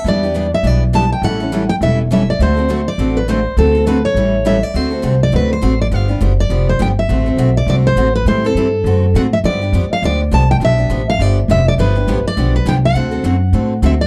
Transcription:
X:1
M:4/4
L:1/8
Q:"Swing" 1/4=205
K:Dmix
V:1 name="Steel-string acoustic guitar"
d3 e d z a g | f3 g e z e d | c3 d2 B c2 | A2 B ^c3 e d |
c3 d B c2 d | =f2 z d2 c g e- | e3 d d c2 B | c A4- A f e |
d3 =f d z a g | e3 =f d z e d | B3 d2 B g f- | f6 e d |]
V:2 name="Steel-string acoustic guitar"
[E,B,DG] [B,DG] [E,B,DG] z [E,B,DG] z [E,B,DG] z | [E,G,^CEA] [CEA] [E,G,CEA] z [E,G,CEA] z [E,G,CEA] z | [D,A,CFA] [CFA] [D,A,CFA] z [D,A,CFA] z [D,A,CFA] z | [D,A,CFA] [CFA] [D,A,CFA] z [E,G,^CEA] z [E,G,CEA] z |
[D,A,CFA] [CFA] [D,A,CFA] z [D,A,CFA] z [D,A,CFA] z | [D,=F,B,DG] [B,DG] [D,F,B,DG] z [D,F,B,DG] z [D,F,B,DG] z | [D,A,CFA] [CFA] [D,A,CFA] z [D,A,CFA] z [D,A,CFA] z | [E,G,CEA] [CEA] [E,G,CEA] z [D,A,CFA] z [D,A,CFA] z |
[D,=F,B,DG] [B,DG] [D,F,B,DG] z [D,F,B,DG] z [D,F,B,DG] z | [D,=F,B,DG] [B,DG] [D,F,B,DG] z [D,F,B,DG] z [D,F,B,DG] z | [D,=F,B,DG] [B,DG] [D,F,B,DG] z [D,F,B,DG] z [D,F,B,DG] z | [D,A,CFA] [CFA] [D,A,CFA] z [D,A,CFA] z [D,A,CFA] z |]
V:3 name="Steel-string acoustic guitar"
[E,G,DEB] z [E,G,DEB] z [E,G,DEB] z [E,G,DEB] z | [E,G,^CEA] z [E,G,CEA] z [E,G,CEA] z [E,G,CEA] z | [D,A,CFA] z [D,A,CFA] z [D,A,CFA] z [D,A,CFA] z | [D,A,CFA] z [D,A,CFA] z [E,G,^CEA] z [E,G,CEA] z |
z8 | z8 | z8 | z8 |
z8 | z8 | [D,=F,B,DG] z [D,F,B,DG] z [D,F,B,DG] z [D,F,B,DG] z | [D,A,CFA] z [D,A,CFA] z [D,A,CFA] z [D,A,CFA] z |]
V:4 name="Upright bass" clef=bass
E,,4 B,,,4 | A,,,4 E,,,4 | D,,4 A,,,4 | D,,4 A,,,4 |
D,,2 C,,2 D,,2 A,,,2 | G,,,2 F,,,2 =F,,,2 G,,,2 | A,,,2 B,,,2 C,,2 A,,,2 | A,,2 G,,2 F,,2 A,,2 |
G,,2 =F,, z D,,2 C,,2 | B,,,2 A,,,2 G,,,2 =F,,,2 | G,,,2 A,,, z B,,,2 C,,2 | D,,2 F,,2 A,,2 D,,2 |]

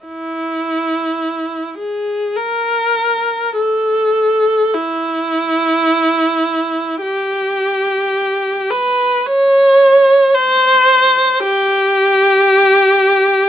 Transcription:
X:1
M:3/4
L:1/8
Q:1/4=53
K:Elyd
V:1 name="Viola"
E3 G A2 | =A2 E4 | =G3 B c2 | ^B2 =G4 |]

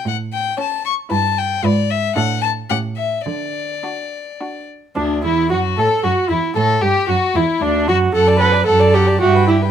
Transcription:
X:1
M:3/4
L:1/16
Q:1/4=113
K:D
V:1 name="Violin"
f2 g2 a2 c'2 a2 g2 | d2 e2 f2 a2 f2 e2 | d8- d2 z2 | D2 E2 F2 A2 F2 E2 |
A2 G2 F2 E2 D2 F2 | f a f a f a f a e g e g |]
V:2 name="Violin"
z4 c4 B4 | B4 A4 G4 | z4 F4 F4 | D2 E2 F2 A2 F2 E2 |
A2 G2 F2 E2 D2 F2 | A d A d A d A d G B G B |]
V:3 name="Viola"
z4 C4 E4 | ^E4 D4 C4 | z4 D4 D4 | D2 E2 F2 A2 F2 E2 |
A2 G2 F2 E2 D2 F2 | A2 B2 A2 G2 F2 E2 |]
V:4 name="Cello" clef=bass
A,,4 z4 G,,4 | ^G,,4 A,,4 A,,4 | D,4 z8 | D,,2 E,,2 F,,2 A,,2 F,,2 E,,2 |
A,,2 G,,2 F,,2 E,,2 D,,2 F,,2 | F,,4 F,,4 G,,4 |]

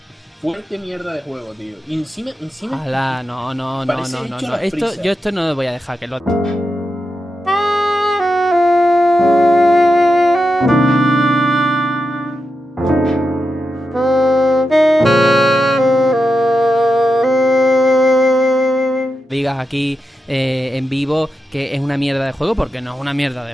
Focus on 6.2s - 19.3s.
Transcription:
X:1
M:4/4
L:1/16
Q:"Swing" 1/4=55
K:Bbm
V:1 name="Tenor saxophone"
z4 A2 G2 F6 G2 | =D6 z6 C2 E2 | D2 C2 B,4 C6- C z |]
V:2 name="Grand piano" clef=bass
[G,,G,A,B,f]8- [G,,G,A,B,f]2 [G,A,D]6 | [C,E,=G,B,=D]8 [F,,_D,F,=A,E]8 | [B,,D,F,A,c]16 |]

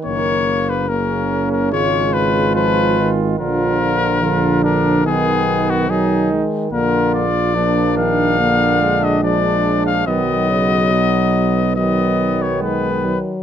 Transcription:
X:1
M:4/4
L:1/16
Q:1/4=72
K:Bbphr
V:1 name="Trumpet"
d3 c B3 B d2 c2 c3 z | B6 B2 A3 G A2 z2 | B2 =d4 f4- f e d3 f | ^d8 d3 _d =B3 z |]
V:2 name="Trumpet"
B,4 D4 F8 | F4 F2 =D2 C4 E2 z2 | F4 =D8 D4 | =B,8 B,6 z2 |]
V:3 name="French horn" clef=bass
B,4 B,4 A,8 | F,4 =D,4 E,4 G,2 A,2 | B,2 z2 B,4 B,2 A,6 | ^F,8 F,4 A,2 F,2 |]
V:4 name="Trombone" clef=bass
E,2 z2 D,8 F,2 E,2 | =D,2 D,2 F,4 E,4 E,4 | =D,2 z2 F,2 E,2 D,4 F,4 | ^D,2 _D,2 =B,,4 ^D,8 |]
V:5 name="Tuba" clef=bass
G,,,8 A,,,8 | B,,,8 C,,6 z2 | B,,,16 | =B,,,12- B,,,2 z2 |]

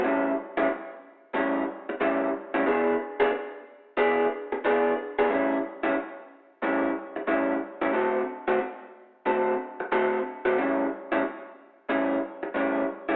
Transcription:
X:1
M:4/4
L:1/16
Q:"Swing" 1/4=91
K:Amix
V:1 name="Clean electric guitar"
[A,,G,CE] z2 [A,,G,CE] z4 [A,,G,CE] z3 [A,,G,CE] z2 [A,,G,CE] | [E,B,D^G] z2 [E,B,DG] z4 [E,B,DG] z3 [E,B,DG] z2 [E,B,DG] | [A,,G,CE] z2 [A,,G,CE] z4 [A,,G,CE] z3 [A,,G,CE] z2 [A,,G,CE] | [D,A,=CF] z2 [D,A,CF] z4 [D,A,CF] z3 [D,A,CF] z2 [D,A,CF] |
[A,,G,CE] z2 [A,,G,CE] z4 [A,,G,CE] z3 [A,,G,CE] z2 [A,,G,CE] |]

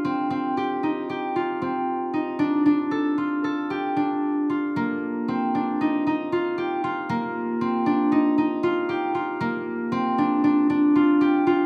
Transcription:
X:1
M:9/8
L:1/8
Q:3/8=77
K:Cdor
V:1 name="Harp"
C C G E G F C2 E | D D A F A G D2 F | B,2 C D E E F G F | B,2 C D E E F G F |
B,2 C D D D F G F |]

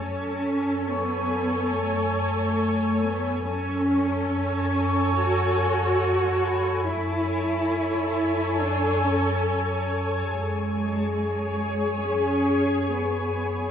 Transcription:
X:1
M:4/4
L:1/8
Q:1/4=70
K:F#m
V:1 name="Vibraphone"
z2 [cc']6 | z3 [cc']4 b- | b4- b z3 | z8 |]
V:2 name="Violin section"
g8 | g8 | g8 | g8 |]
V:3 name="Synth texture"
[Acg]8 | [Acg]8 | [Acg]8 | [Gcg]8 |]
V:4 name="Viola section"
[Ac]8 | [Ac]8 | [Ac]8 | [Gc]8 |]
V:5 name="Cello section"
C2 B,2 A,3 B, | C4 F4 | E4 D C2 z | G,4 C2 B,2 |]
V:6 name="Double bass section" clef=bass
F,,8 | F,,8 | F,,8 | F,,8 |]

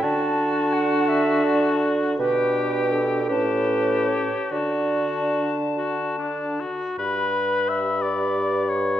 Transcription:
X:1
M:6/8
L:1/8
Q:3/8=54
K:D
V:1 name="Flute"
a6 | g3 a3 | a4- a z | b6 |]
V:2 name="Clarinet"
a2 f e d z | B2 A B2 c | d3 z3 | z3 B3 |]
V:3 name="Oboe"
F6 | G3 G3 | F3 F D F | B2 e d2 c |]
V:4 name="French horn"
D6 | D3 C3 | D4- D z | G6 |]
V:5 name="Bassoon" clef=bass
D,6 | B,,3 A,,3 | D,4- D, z | G,,6 |]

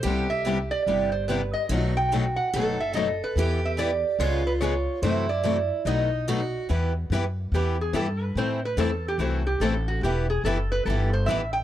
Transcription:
X:1
M:4/4
L:1/8
Q:"Swing" 1/4=144
K:Em
V:1 name="Resonator guitar played with a steel bar"
c e2 d2 c B ^d- | ^d g2 f2 e d B- | B e d2 ^c B c2 | c d2 z ^d3 z |
z4 G ^G A B | c B A G F G A F | G ^G A B A c e =g |]
V:2 name="Steel-string acoustic guitar"
G8 | F4 A4 | G4 ^E4 | E4 ^D2 F2 |
z8 | z8 | z8 |]
V:3 name="Steel-string acoustic guitar"
[C,G,B,EG] z [C,G,B,EG] z [C,G,B,EG] z [C,G,B,EG] z | [B,,^D,F,B,^DA] z [B,,D,F,B,DA] z [B,,D,F,B,DA] z [B,,D,F,B,DA] z | [E,B,EGB] z [E,B,EGB] z [^C,^G,B,^E^G] z [C,G,B,EG] z | [F,CEA] z [F,CEA] z [B,,^D,F,B,^DA] z [B,,D,F,B,DA] z |
[E,B,EGB] z [E,B,EGB] z [E,B,EGB] z [E,B,EGB] z | [E,A,CEA] z [E,A,CEA] z [E,A,CEA] z [E,A,CEA] z | [E,B,EGB] z [E,B,EGB] z [E,B,EGB] z [E,B,EGB] z |]
V:4 name="Steel-string acoustic guitar"
[C,G,B,EG] z [C,G,B,EG] z [C,G,B,EG] z [C,G,B,EG] z | [B,,F,A,^DF] z [B,,F,A,DF] z [B,,F,A,DF] z [B,,F,A,DF] z | [E,B,EG] z [E,B,EG] z [^C,^G,B,^E^G] z [C,G,B,EG] z | [C,E,A,EF] z [C,E,A,EF] z [B,,F,A,^DF] z [B,,F,A,DF] z |
[E,B,EG] z [E,B,EG] z [E,B,EG] z [E,B,EG] z | [E,A,CEA] z [E,A,CEA] z [E,A,CEA] z [E,A,CEA] z | [E,B,EG] z [E,B,EG] z [E,B,EG] z [E,B,EG] z |]
V:5 name="Upright bass" clef=bass
C,,4 G,,,4 | B,,,4 F,,,4 | E,,4 ^C,,4 | F,,4 B,,,4 |
E,,2 F,,2 E,,2 G,,2 | A,,2 E,,2 C,,2 A,,,2 | E,,,2 F,,,2 G,,,2 A,,,2 |]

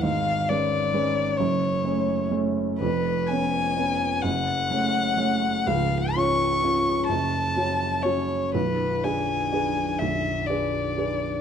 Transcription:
X:1
M:6/8
L:1/8
Q:3/8=42
K:F#m
V:1 name="Violin"
=f d2 c2 z | B g2 f3 | ^e c'2 a2 c | B g2 e d2 |]
V:2 name="Grand piano"
[G,,,G,,] [G,CB] [G,CB] [F,,,F,,] [A,Cc] [A,Cc] | [^E,,,^E,,] [B,Cc] [B,Cc] [F,,,F,,] [A,Cc] [A,Cc] | [C,,,C,,] [C^Ec] [CEc] [F,,,F,,] [CFc] [CFc] | [B,,,,B,,,] [DGB] [DGB] [B,,,,B,,,] [DGB] [DGB] |]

